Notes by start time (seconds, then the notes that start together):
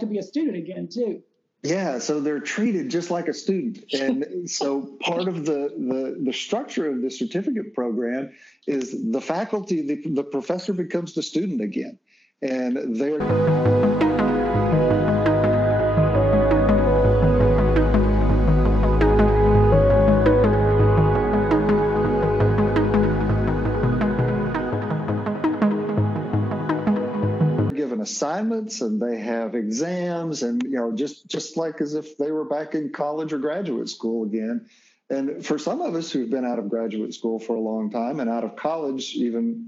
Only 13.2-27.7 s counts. Already playing: D#3 G#3 B3 F#4 G#4 B4
13.29 G#1 G#2 B4
13.47 D#3
13.65 G#2
13.83 G#3
14.01 D#4 F5
14.19 G#3
14.54 G#2
14.72 D#3 D#5
14.90 G#2
15.08 G#3
15.26 D#4
15.44 G#3
15.79 G#2
15.97 D#3
16.15 G#2 C#5
16.33 G#3
16.51 D#4
16.69 G#3
16.87 B4
17.05 G#2
17.22 D#3
17.40 G#2
17.58 G#3
17.76 D#4
17.94 G#3
18.30 G#2
18.48 D#3
18.65 G#2
18.83 G#3
19.01 D#4 G#4
19.19 G#3
19.54 G#2
19.72 D#3 C#5
19.90 G#2
20.08 G#3
20.26 D#4 B4
20.43 G#3 G#4
20.80 G#2
20.97 D#3
21.15 G#2
21.33 G#3
21.51 D#4
21.69 G#3
22.05 G#2
22.23 D#3
22.40 G#2
22.58 G#3
22.76 D#4
22.94 G#3
23.29 G#2
23.47 D#3
23.65 G#2
23.83 B2
24.01 G#3
24.19 B2
24.54 D#4
24.72 G#2 D#3 F#5
24.85 G#3
24.90 D#3
25.08 G#2
25.26 G#3
25.37 B3
25.44 D#4
25.62 G#3
25.98 G#2
26.03 F#4
26.16 D#3
26.33 G#2 B4
26.51 G#3
26.69 D#4
26.87 G#3
27.23 G#2
27.41 D#3
27.58 G#2